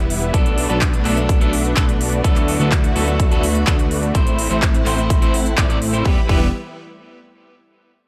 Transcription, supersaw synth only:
0.00 0.31 G3 medium
0.00 0.31 B3 medium
0.00 0.31 E4 medium
0.00 0.31 B4 medium
0.00 0.31 E5 loud
0.34 0.67 A3 medium
0.34 0.67 D4 medium
0.34 0.67 F#4 medium
0.34 0.67 B4 medium
0.34 0.67 D5 loud
0.70 1.02 A3 medium
0.70 1.02 D4 medium
0.70 1.02 F#4 medium
0.70 1.02 B4 medium
0.70 1.02 D5 loud
1.05 1.17 A3 medium
1.05 1.17 D4 medium
1.05 1.17 F#4 medium
1.05 1.17 B4 medium
1.05 1.17 E5 loud
1.41 1.74 A3 medium
1.41 1.74 D4 medium
1.41 1.74 F#4 medium
1.41 1.74 B4 medium
1.41 1.74 E5 loud
1.77 2.22 A3 medium
2.24 2.57 D4 medium
2.24 2.57 F#4 medium
2.24 2.57 B4 medium
2.60 2.93 A3 medium
2.60 2.93 D4 medium
2.60 2.93 F#4 medium
2.60 2.93 B4 medium
2.60 2.93 D5 loud
2.96 3.08 A3 loud
2.96 3.08 D4 medium
2.96 3.08 F#4 medium
2.96 3.08 B4 medium
2.96 3.08 E5 loud
3.31 3.64 A3 medium
3.31 3.64 D4 medium
3.31 3.64 F#4 medium
3.31 3.64 B4 medium
3.31 3.64 E5 medium
3.67 4.12 A3 medium
3.67 4.12 D4 medium
3.67 4.12 F#4 medium
3.67 4.12 D5 loud
4.15 4.48 A3 medium
4.15 4.48 C4 medium
4.15 4.48 E4 medium
4.15 4.48 C5 medium
4.15 4.48 E5 loud
4.51 4.83 A3 medium
4.51 4.83 C4 medium
4.51 4.83 E4 medium
4.51 4.83 C5 medium
4.51 4.83 E5 medium
4.86 4.98 A3 medium
4.86 4.98 C4 medium
4.86 4.98 E4 medium
4.86 4.98 C5 medium
4.86 4.98 F#5 loud
5.22 5.55 A3 medium
5.22 5.55 C4 medium
5.22 5.55 E4 medium
5.22 5.55 C5 medium
5.22 5.55 F#5 medium
5.58 6.02 A3 medium
5.58 6.02 C4 medium
6.05 6.19 G3 medium
6.05 6.19 B3 medium
6.05 6.19 E4 medium
6.05 6.19 B4 medium
6.05 6.19 E5 loud
6.29 6.47 G3 medium
6.29 6.47 B3 medium
6.29 6.47 E4 medium
6.29 6.47 B4 medium
6.29 6.47 E5 loud

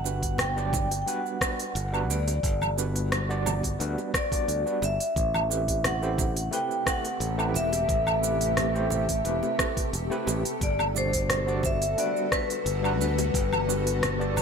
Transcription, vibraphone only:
0.00 0.35 F#5 loud
0.40 1.01 G5 loud
1.02 1.08 G5 medium
1.07 2.13 F#5 loud
2.11 2.74 D5 medium
4.16 4.79 D5 medium
4.84 5.82 E5 medium
5.86 6.49 F#5 loud
6.54 6.88 G5 loud
6.88 7.58 F#5 loud
7.56 9.56 E5 loud
10.63 10.78 D5 loud
10.98 11.67 C5 loud
11.65 12.00 E5 loud
12.00 12.34 D5 loud
12.34 13.00 B4 loud
13.01 14.42 B4 medium

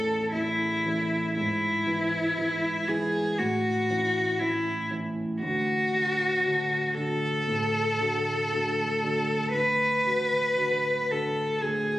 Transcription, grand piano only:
0.00 1.38 E2 soft
0.00 0.35 E3 soft
0.00 0.34 A3 soft
0.00 0.35 C#4 soft
0.34 0.81 E3 soft
0.34 0.81 A3 soft
0.34 0.81 C#4 soft
0.85 1.32 E3 soft
0.85 1.32 A3 soft
0.85 1.33 C#4 soft
1.37 1.86 G#2 soft
1.86 2.33 E3 soft
1.86 2.34 B3 soft
1.86 2.34 E4 soft
2.38 2.84 E3 soft
2.38 2.85 B3 soft
2.38 2.85 E4 soft
2.88 3.34 E3 soft
2.88 3.35 B3 soft
2.88 3.35 E4 soft
3.39 3.88 A2 medium
3.90 4.36 E3 soft
3.90 4.36 C#4 soft
3.90 4.37 E4 soft
4.41 4.87 E3 soft
4.41 4.87 C#4 soft
4.41 4.88 E4 soft
4.91 5.38 E3 soft
4.91 5.38 C#4 soft
4.91 5.38 E4 soft
5.43 5.92 D2 medium
5.94 6.41 D3 soft
5.94 6.41 D4 soft
5.94 6.41 F#4 soft
6.46 6.93 D3 soft
6.46 6.92 D4 soft
6.46 6.93 F#4 soft
6.96 7.44 D3 soft
6.96 7.44 D4 soft
6.96 7.44 F#4 soft
7.48 7.98 A2 medium
8.00 8.47 D3 soft
8.00 8.47 D4 soft
8.00 8.48 F#4 soft
8.53 8.99 D3 soft
8.53 8.99 D4 soft
8.53 8.99 F#4 soft
9.03 9.50 D3 soft
9.03 9.50 D4 soft
9.03 9.50 F#4 soft
9.54 10.04 D2 soft
10.05 10.53 D3 soft
10.05 10.53 D4 soft
10.05 10.54 F#4 soft
10.56 11.05 D3 soft
10.56 11.05 D4 soft
10.56 11.05 F#4 soft
11.10 11.58 D3 soft
11.10 11.58 D4 soft
11.10 11.58 F#4 soft
11.62 11.98 D2 soft

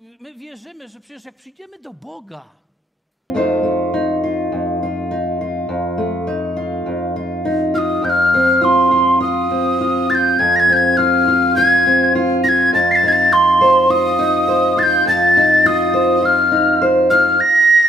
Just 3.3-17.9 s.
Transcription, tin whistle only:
7.75 8.06 D#6 medium
7.75 7.79 F6 medium
8.05 8.10 G6 medium
8.09 8.66 F6 medium
8.64 9.21 C6 medium
9.22 10.11 D#6 medium
10.10 10.16 A6 medium
10.15 10.40 G6 medium
10.39 10.57 G#6 medium
10.56 10.74 G#6 medium
10.56 10.61 A#6 medium
10.73 10.78 G6 medium
10.73 10.99 G#6 medium
10.97 11.55 F6 medium
11.56 12.13 G#6 medium
12.44 12.50 A#6 medium
12.49 12.71 G#6 medium
12.74 12.92 A6 loud
12.91 12.96 C7 medium
12.95 13.09 A6 loud
13.08 13.13 G#6 medium
13.12 13.34 A6 loud
13.33 13.92 C6 medium
13.91 14.80 D#6 loud
14.79 14.84 A6 medium
14.83 15.08 G6 medium
15.08 15.68 A6 medium
15.66 16.27 D#6 medium
16.25 16.85 F6 medium
17.10 17.42 F6 medium
17.40 17.89 A#6 medium

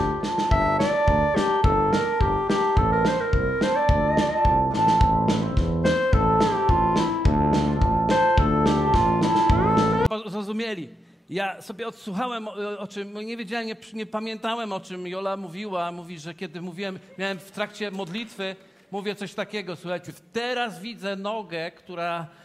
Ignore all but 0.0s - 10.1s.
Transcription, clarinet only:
0.00 0.22 G4 medium
0.51 0.77 E5 medium
0.79 1.37 D5 medium
1.35 1.63 G4 loud
1.63 1.94 A4 medium
1.92 2.22 A#4 medium
2.21 2.48 G4 medium
2.49 2.80 G4 medium
2.78 2.91 A4 medium
2.92 3.09 A#4 medium
3.08 3.22 C5 medium
3.21 3.64 A#4 medium
3.63 3.78 C5 medium
3.76 4.74 D5 medium
5.84 6.15 C5 loud
6.13 6.44 A4 medium
6.43 6.72 G4 medium
6.70 7.01 F4 medium
7.00 7.26 E4 medium
8.11 8.40 C5 loud
8.39 8.67 A4 medium
8.66 8.96 G4 medium
8.95 9.22 F4 medium
9.22 9.53 E4 medium
9.52 9.95 A4 loud
9.94 10.06 C5 loud

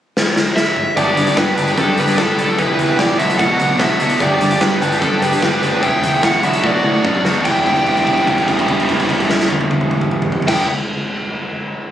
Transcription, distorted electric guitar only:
0.97 1.76 G3 medium
0.97 1.59 B3 medium
0.97 1.57 D4 medium
0.97 1.56 G4 loud
1.57 1.78 B3 medium
1.57 1.78 D4 medium
1.57 1.78 G4 medium
1.77 2.16 G3 medium
1.77 1.99 B3 medium
1.77 1.98 D4 medium
1.77 1.96 G4 medium
1.97 2.17 B3 medium
1.97 2.18 D4 medium
1.97 2.18 G4 medium
2.17 2.57 G3 medium
2.17 2.39 B3 medium
2.17 2.38 D4 medium
2.17 2.37 G4 medium
2.38 2.58 B3 medium
2.38 2.58 D4 medium
2.38 2.57 G4 medium
2.58 3.18 E3 medium
2.58 3.20 B3 medium
2.58 3.18 E4 medium
2.58 3.18 G4 medium
3.19 3.61 B2 medium
3.19 3.38 F#3 medium
3.19 3.40 B3 medium
3.19 3.40 D4 medium
3.19 3.40 F#4 medium
3.39 3.79 F#3 medium
3.39 3.61 B3 medium
3.39 3.60 D4 medium
3.39 3.58 F#4 medium
3.60 3.81 B3 medium
3.60 3.80 D4 medium
3.60 3.81 F#4 medium
3.80 4.19 B2 medium
3.80 4.20 F#3 medium
3.80 4.02 B3 medium
3.80 4.00 D4 loud
3.80 3.99 F#4 medium
4.00 4.21 B3 medium
4.00 4.20 D4 medium
4.00 4.19 F#4 medium
4.21 5.01 G3 medium
4.21 4.83 B3 medium
4.21 4.81 D4 loud
4.21 4.80 G4 loud
4.81 5.02 B3 medium
4.81 5.02 D4 medium
4.81 5.03 G4 medium
5.02 5.41 G3 medium
5.02 5.25 B3 medium
5.02 5.23 D4 medium
5.02 5.22 G4 medium
5.23 5.43 B3 medium
5.23 5.43 D4 medium
5.23 5.43 G4 medium
5.42 5.82 G3 medium
5.42 5.64 B3 medium
5.42 5.62 D4 medium
5.42 5.61 G4 loud
5.63 5.83 B3 medium
5.63 5.82 D4 medium
5.63 5.82 G4 medium
5.83 6.43 E3 loud
5.83 6.43 B3 medium
5.83 6.44 E4 loud
5.83 6.43 G4 loud
6.44 6.86 B2 medium
6.44 6.62 F#3 medium
6.44 6.63 B3 medium
6.44 6.64 D4 medium
6.44 6.65 F#4 medium
6.63 7.04 F#3 medium
6.63 6.85 B3 medium
6.63 6.84 D4 medium
6.63 6.83 F#4 medium
6.84 7.04 B3 medium
6.84 7.04 D4 medium
6.84 7.05 F#4 medium
7.04 7.44 B2 medium
7.04 7.44 F#3 loud
7.04 7.26 B3 medium
7.04 7.25 D4 loud
7.04 7.24 F#4 loud
7.25 7.46 B3 medium
7.25 7.45 D4 medium
7.25 7.44 F#4 medium
7.45 10.46 E3 medium
7.45 10.48 G3 medium
7.45 10.49 B3 loud
7.45 10.51 E4 medium
10.47 10.65 E3 medium
10.47 10.66 G3 medium
10.47 10.67 B3 medium
10.51 10.68 E4 medium

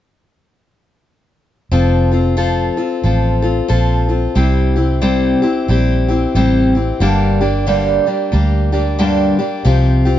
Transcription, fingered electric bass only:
1.72 2.69 F1 medium
3.04 3.60 A1 medium
3.70 4.26 A#1 medium
4.36 5.34 C2 medium
5.69 6.25 A#1 medium
6.35 6.91 A1 medium
7.00 7.98 G1 medium
8.33 9.31 D2 medium
9.65 10.19 C2 medium

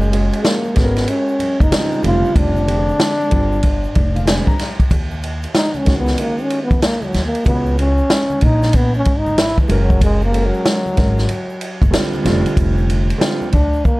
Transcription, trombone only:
0.00 0.46 G#3 medium
0.45 0.79 A#3 medium
0.77 1.11 B3 medium
1.09 1.63 C#4 medium
1.62 2.04 D#4 medium
2.05 2.39 F4 medium
2.38 4.28 D4 loud
5.56 5.79 D#4 medium
5.77 5.98 C#4 medium
5.98 6.22 B3 medium
6.20 6.43 A#3 medium
6.42 6.62 C#4 medium
6.63 6.82 B3 medium
6.84 7.06 A#3 medium
7.05 7.25 F#3 medium
7.25 7.45 A#3 medium
7.47 7.76 B3 loud
7.80 8.45 C#4 loud
8.43 8.77 D#4 loud
8.75 8.96 B3 medium
8.97 9.20 C#4 loud
9.18 9.41 D#4 loud
9.39 9.60 E4 loud
9.60 9.84 E3 medium
9.82 10.02 F#3 medium
10.03 10.22 G#3 loud
10.24 10.47 A#3 medium
10.46 12.05 F#3 medium
13.53 13.87 D4 medium
13.85 13.99 A#3 medium

